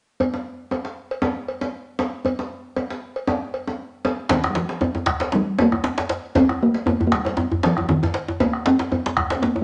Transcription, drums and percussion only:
0.20 cowbell medium
0.20 djembe bass medium
0.34 djembe slap soft
0.34 djembe tone soft
0.71 cowbell soft
0.71 djembe tone medium
0.85 djembe slap soft
1.11 cowbell soft
1.22 djembe slap medium
1.22 djembe tone medium
1.22 djembe bass medium
1.48 cowbell soft
1.61 djembe slap soft
1.61 djembe tone soft
1.99 cowbell soft
1.99 djembe slap medium
1.99 djembe tone medium
2.25 cowbell medium
2.25 djembe bass medium
2.39 djembe slap soft
2.39 djembe tone soft
2.76 cowbell soft
2.76 djembe tone medium
2.90 djembe slap soft
3.16 cowbell soft
3.27 djembe slap medium
3.27 djembe tone medium
3.27 djembe bass medium
3.54 cowbell soft
3.68 djembe slap soft
3.68 djembe tone soft
4.05 cowbell soft
4.05 djembe slap medium
4.05 djembe tone medium
4.29 bombo low medium
4.29 cowbell medium
4.29 djembe slap medium
4.29 djembe tone medium
4.29 djembe bass medium
4.44 bombo rim medium
4.44 djembe slap medium
4.55 djembe slap medium
4.55 djembe slap soft
4.69 djembe slap medium
4.81 cowbell soft
4.81 djembe tone medium
4.81 djembe bass medium
4.95 djembe tone medium
4.95 djembe tone soft
5.06 bombo rim medium
5.06 bombo low medium
5.06 djembe slap medium
5.20 bombo rim soft
5.20 cowbell soft
5.20 djembe slap medium
5.32 djembe slap medium
5.32 djembe bass medium
5.58 bombo rim soft
5.58 cowbell soft
5.58 djembe slap medium
5.58 djembe tone medium
5.72 bombo rim medium
5.72 bombo low medium
5.72 djembe slap soft
5.72 djembe tone medium
5.84 bombo rim soft
5.84 djembe slap medium
5.84 djembe bass medium
5.98 djembe slap medium
6.09 cowbell soft
6.09 djembe slap medium
6.35 bombo low medium
6.35 cowbell medium
6.35 djembe slap medium
6.35 djembe tone medium
6.35 djembe bass medium
6.49 bombo rim medium
6.49 djembe tone medium
6.61 djembe slap soft
6.74 djembe slap soft
6.86 cowbell soft
6.86 djembe tone medium
6.86 djembe bass medium
7.00 djembe tone soft
7.00 djembe bass medium
7.12 bombo rim medium
7.12 bombo low medium
7.12 djembe slap medium
7.25 cowbell soft
7.25 djembe slap medium
7.25 djembe tone medium
7.37 djembe tone medium
7.37 djembe bass medium
7.52 djembe bass medium
7.63 bombo rim soft
7.63 cowbell soft
7.63 djembe slap medium
7.63 djembe tone medium
7.77 bombo rim medium
7.77 bombo low medium
7.77 djembe slap soft
7.77 djembe tone medium
7.88 bombo rim soft
7.88 djembe tone loud
7.88 djembe bass medium
8.03 djembe slap medium
8.03 djembe bass medium
8.14 cowbell soft
8.14 djembe slap medium
8.28 djembe tone medium
8.40 bombo low medium
8.40 cowbell medium
8.40 djembe slap medium
8.40 djembe tone medium
8.40 djembe bass medium
8.53 bombo rim medium
8.66 djembe slap loud
8.66 djembe slap soft
8.79 djembe slap medium
8.79 djembe slap soft
8.92 cowbell soft
8.92 djembe tone medium
8.92 djembe bass medium
9.06 djembe slap medium
9.06 djembe tone medium
9.17 bombo rim medium
9.17 bombo low medium
9.17 djembe tone medium
9.30 bombo rim soft
9.30 cowbell soft
9.30 djembe slap medium
9.32 djembe slap medium
9.43 djembe slap medium
9.43 djembe bass medium
9.56 djembe tone medium

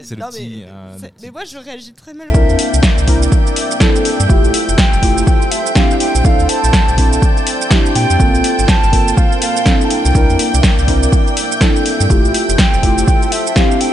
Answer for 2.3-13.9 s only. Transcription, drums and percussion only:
2.34 kick loud
2.34 shaker medium
2.49 shaker soft
2.59 open hi-hat loud
2.74 shaker medium
2.83 kick loud
2.83 snare loud
2.83 shaker medium
2.98 shaker soft
3.08 kick medium
3.08 open hi-hat loud
3.23 shaker medium
3.32 kick loud
3.32 shaker medium
3.47 shaker soft
3.56 open hi-hat loud
3.71 shaker medium
3.80 kick loud
3.80 snare loud
3.80 shaker medium
3.96 shaker soft
4.05 open hi-hat loud
4.20 shaker medium
4.30 kick loud
4.30 shaker medium
4.44 shaker soft
4.54 open hi-hat loud
4.69 shaker medium
4.78 kick loud
4.78 snare loud
4.78 shaker medium
4.93 shaker soft
5.03 kick medium
5.03 open hi-hat loud
5.18 shaker medium
5.27 kick loud
5.27 shaker medium
5.42 shaker soft
5.52 open hi-hat loud
5.66 shaker medium
5.75 kick loud
5.75 snare loud
5.75 shaker medium
5.91 shaker soft
6.00 open hi-hat loud
6.15 shaker medium
6.25 kick loud
6.25 shaker medium
6.40 shaker soft
6.49 open hi-hat loud
6.64 shaker medium
6.73 kick loud
6.73 snare loud
6.73 shaker medium
6.88 shaker soft
6.98 kick medium
6.98 open hi-hat loud
7.13 shaker medium
7.22 kick loud
7.22 shaker medium
7.37 shaker soft
7.47 open hi-hat loud
7.62 shaker medium
7.71 kick loud
7.71 snare loud
7.71 shaker medium
7.86 shaker soft
7.95 open hi-hat loud
8.10 shaker medium
8.20 kick loud
8.20 shaker medium
8.35 shaker soft
8.44 open hi-hat loud
8.59 shaker medium
8.68 kick loud
8.68 snare loud
8.68 shaker medium
8.84 shaker soft
8.93 kick medium
8.93 open hi-hat loud
9.08 shaker medium
9.17 kick loud
9.17 shaker medium
9.32 shaker soft
9.42 open hi-hat loud
9.57 shaker medium
9.66 kick loud
9.66 snare loud
9.66 shaker medium
9.81 shaker soft
9.90 open hi-hat medium
10.05 shaker medium
10.15 kick loud
10.15 shaker medium
10.30 shaker soft
10.39 open hi-hat loud
10.54 shaker medium
10.63 kick loud
10.63 snare loud
10.63 shaker medium
10.79 shaker soft
10.88 kick medium
10.88 open hi-hat medium
11.03 shaker medium
11.12 kick loud
11.12 shaker medium
11.27 shaker soft
11.37 open hi-hat loud
11.52 shaker medium
11.61 kick loud
11.61 snare loud
11.61 shaker medium
11.76 shaker soft
11.86 open hi-hat medium
12.01 shaker medium
12.10 kick loud
12.10 shaker medium
12.25 shaker soft
12.34 open hi-hat loud
12.49 shaker medium
12.58 kick loud
12.58 snare loud
12.58 shaker medium
12.74 shaker soft
12.83 kick medium
12.83 open hi-hat medium
12.98 shaker medium
13.08 kick loud
13.08 shaker medium
13.22 shaker soft
13.32 open hi-hat loud
13.47 shaker medium
13.56 kick loud
13.56 snare loud
13.56 shaker medium
13.71 shaker soft
13.81 open hi-hat medium

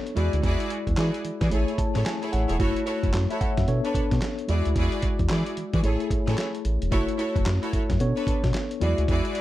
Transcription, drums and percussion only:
0.07 closed hi-hat soft
0.17 closed hi-hat medium
0.33 closed hi-hat medium
0.43 kick loud
0.43 closed hi-hat medium
0.60 closed hi-hat medium
0.70 closed hi-hat medium
0.87 kick medium
0.87 closed hi-hat soft
0.97 snare loud
0.97 clap medium
0.97 closed hi-hat medium
1.14 closed hi-hat medium
1.25 closed hi-hat medium
1.41 kick medium
1.41 snare medium
1.41 closed hi-hat medium
1.51 closed hi-hat medium
1.68 closed hi-hat soft
1.78 kick loud
1.78 closed hi-hat medium
1.95 snare medium
1.95 closed hi-hat medium
2.06 snare loud
2.06 clap medium
2.06 closed hi-hat medium
2.23 closed hi-hat soft
2.33 closed hi-hat medium
2.49 closed hi-hat medium
2.60 kick loud
2.60 closed hi-hat medium
2.76 closed hi-hat medium
2.87 closed hi-hat medium
3.03 kick medium
3.03 closed hi-hat soft
3.14 snare loud
3.14 clap medium
3.14 closed hi-hat medium
3.30 closed hi-hat soft
3.41 kick medium
3.41 closed hi-hat medium
3.57 kick medium
3.57 snare medium
3.57 closed hi-hat medium
3.68 closed hi-hat medium
3.85 closed hi-hat soft
3.95 kick medium
3.95 closed hi-hat medium
4.11 kick medium
4.11 snare medium
4.11 closed hi-hat medium
4.22 snare loud
4.22 clap medium
4.22 closed hi-hat medium
4.39 closed hi-hat soft
4.49 closed hi-hat medium
4.65 closed hi-hat medium
4.76 kick loud
4.76 closed hi-hat medium
4.92 closed hi-hat medium
5.02 kick loud
5.02 closed hi-hat medium
5.19 kick medium
5.19 closed hi-hat soft
5.29 snare loud
5.29 clap medium
5.29 closed hi-hat medium
5.46 closed hi-hat medium
5.57 closed hi-hat medium
5.73 kick medium
5.73 closed hi-hat medium
5.84 closed hi-hat medium
6.00 closed hi-hat soft
6.11 kick medium
6.11 closed hi-hat medium
6.28 snare medium
6.28 closed hi-hat medium
6.38 snare loud
6.38 clap medium
6.38 closed hi-hat medium
6.55 closed hi-hat soft
6.65 closed hi-hat medium
6.82 closed hi-hat medium
6.92 kick loud
6.92 closed hi-hat medium
7.09 closed hi-hat medium
7.19 closed hi-hat medium
7.36 kick medium
7.36 closed hi-hat soft
7.46 snare loud
7.46 clap loud
7.46 closed hi-hat medium
7.63 closed hi-hat medium
7.73 kick medium
7.73 closed hi-hat medium
7.90 kick medium
7.90 snare medium
7.90 closed hi-hat medium
8.00 closed hi-hat medium
8.17 closed hi-hat soft
8.27 kick loud
8.27 closed hi-hat medium
8.44 kick medium
8.44 snare medium
8.44 closed hi-hat medium
8.54 snare loud
8.54 clap medium
8.54 closed hi-hat medium
8.71 closed hi-hat soft
8.81 closed hi-hat medium
8.98 closed hi-hat medium
9.08 kick loud
9.08 closed hi-hat medium
9.25 closed hi-hat medium
9.35 closed hi-hat medium

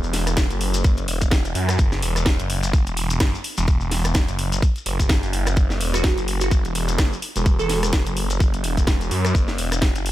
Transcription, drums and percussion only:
0.03 shekere soft
0.13 snare soft
0.13 open hi-hat loud
0.27 cross-stick medium
0.27 closed hi-hat medium
0.27 shekere medium
0.37 kick loud
0.37 snare loud
0.37 shekere medium
0.51 closed hi-hat medium
0.51 shekere soft
0.61 open hi-hat loud
0.74 closed hi-hat medium
0.74 shekere medium
0.84 kick loud
0.84 shekere medium
0.97 closed hi-hat medium
0.97 shekere soft
1.08 open hi-hat loud
1.21 kick medium
1.21 closed hi-hat medium
1.21 shekere medium
1.31 kick loud
1.31 snare loud
1.31 shekere medium
1.45 closed hi-hat soft
1.45 shekere soft
1.55 open hi-hat loud
1.69 cross-stick medium
1.69 closed hi-hat medium
1.69 shekere medium
1.79 kick loud
1.79 shekere medium
1.92 snare soft
1.92 shekere soft
2.02 open hi-hat loud
2.16 cross-stick medium
2.16 closed hi-hat medium
2.16 shekere medium
2.26 kick loud
2.26 snare loud
2.26 shekere medium
2.39 closed hi-hat medium
2.39 shekere soft
2.50 open hi-hat loud
2.63 closed hi-hat medium
2.63 shekere medium
2.73 kick loud
2.73 shekere medium
2.87 closed hi-hat medium
2.87 shekere soft
2.97 open hi-hat loud
3.10 closed hi-hat medium
3.10 shekere medium
3.20 kick loud
3.20 cross-stick medium
3.20 snare loud
3.20 shekere medium
3.35 shekere soft
3.44 open hi-hat loud
3.57 closed hi-hat medium
3.57 shekere medium
3.68 kick loud
3.68 shekere medium
3.81 shekere soft
3.91 snare soft
3.91 open hi-hat loud
4.04 cross-stick medium
4.04 closed hi-hat medium
4.04 shekere medium
4.14 kick loud
4.14 snare loud
4.14 shekere medium
4.29 closed hi-hat medium
4.29 shekere soft
4.39 open hi-hat loud
4.52 closed hi-hat medium
4.52 shekere medium
4.62 kick loud
4.62 shekere medium
4.76 closed hi-hat soft
4.76 shekere soft
4.86 open hi-hat loud
5.00 kick medium
5.00 closed hi-hat medium
5.00 shekere medium
5.09 kick loud
5.09 snare loud
5.09 shekere medium
5.23 closed hi-hat soft
5.23 shekere soft
5.33 open hi-hat loud
5.47 cross-stick medium
5.47 closed hi-hat medium
5.47 shekere medium
5.56 kick loud
5.56 shekere medium
5.70 snare soft
5.70 shekere soft
5.81 open hi-hat loud
5.94 cross-stick medium
5.94 closed hi-hat medium
5.94 shekere medium
6.04 kick loud
6.04 snare loud
6.04 shekere medium
6.18 closed hi-hat medium
6.18 shekere soft
6.28 open hi-hat loud
6.41 closed hi-hat medium
6.41 shekere medium
6.51 kick loud
6.51 shekere medium
6.65 closed hi-hat medium
6.65 shekere soft
6.75 open hi-hat loud
6.88 closed hi-hat medium
6.88 shekere medium
6.98 kick loud
6.98 cross-stick medium
6.98 snare loud
6.98 shekere medium
7.13 shekere soft
7.22 open hi-hat loud
7.36 closed hi-hat medium
7.36 shekere medium
7.46 kick loud
7.46 shekere medium
7.59 shekere soft
7.69 snare soft
7.69 open hi-hat loud
7.83 cross-stick medium
7.83 closed hi-hat medium
7.83 shekere medium
7.93 kick loud
7.93 snare loud
7.93 shekere medium
8.06 closed hi-hat medium
8.06 shekere soft
8.17 open hi-hat loud
8.30 closed hi-hat medium
8.30 shekere medium
8.40 kick loud
8.40 shekere medium
8.54 closed hi-hat soft
8.54 shekere soft
8.64 open hi-hat loud
8.77 kick medium
8.77 closed hi-hat medium
8.77 shekere medium
8.87 kick loud
8.87 snare loud
8.87 shekere medium
9.01 closed hi-hat soft
9.01 shekere soft
9.11 open hi-hat loud
9.25 cross-stick medium
9.25 closed hi-hat medium
9.25 shekere medium
9.35 kick loud
9.35 shekere medium
9.48 snare soft
9.48 shekere soft
9.58 open hi-hat loud
9.72 cross-stick medium
9.72 closed hi-hat medium
9.72 shekere medium
9.82 kick loud
9.82 snare loud
9.82 shekere medium
9.96 closed hi-hat medium
9.96 shekere soft
10.06 open hi-hat loud

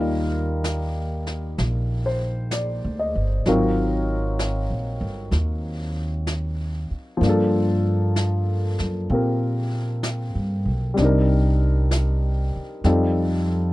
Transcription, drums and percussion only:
0.64 brush sweep soft
0.64 snare soft
0.64 hi-hat pedal soft
1.26 snare soft
1.58 brush sweep soft
1.58 snare soft
2.51 brush sweep soft
2.51 snare soft
2.51 hi-hat pedal soft
3.45 brush sweep soft
3.45 snare soft
4.39 brush sweep soft
4.39 snare soft
4.39 hi-hat pedal soft
5.32 brush sweep soft
5.32 snare soft
6.27 brush sweep soft
6.27 snare soft
6.27 hi-hat pedal soft
7.23 brush sweep soft
7.23 snare soft
8.16 brush sweep soft
8.16 snare soft
8.16 hi-hat pedal soft
8.78 snare soft
9.10 brush sweep soft
10.03 brush sweep soft
10.03 snare soft
10.03 hi-hat pedal medium
10.97 brush sweep soft
10.97 snare soft
11.91 brush sweep soft
11.91 snare soft
11.91 hi-hat pedal medium
12.84 brush sweep soft
12.84 snare soft

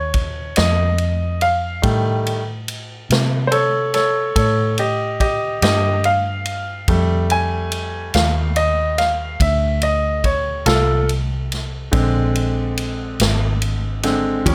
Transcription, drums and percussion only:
0.14 kick medium
0.14 ride medium
0.56 snare loud
0.56 ride medium
0.98 ride soft
1.41 ride medium
1.83 kick loud
1.83 ride medium
2.27 ride medium
2.68 ride medium
3.10 snare loud
3.10 ride medium
3.52 ride medium
3.94 snare soft
3.94 ride medium
4.36 kick medium
4.36 ride medium
4.78 ride medium
5.20 kick medium
5.20 ride medium
5.62 snare loud
5.62 ride medium
6.04 ride medium
6.46 ride medium
6.88 kick loud
6.88 ride medium
7.30 ride medium
7.72 ride medium
8.14 snare loud
8.14 ride medium
8.56 ride medium
8.98 snare soft
8.98 ride medium
9.40 kick medium
9.40 ride medium
9.82 ride medium
10.24 kick medium
10.24 ride medium
10.66 snare loud
10.66 ride medium
11.09 ride medium
11.52 snare soft
11.52 ride medium
11.93 kick loud
11.93 ride medium
12.36 ride medium
12.78 ride medium
13.20 snare loud
13.20 ride medium
13.62 ride medium
14.03 snare soft
14.03 ride medium
14.46 kick medium
14.46 ride medium

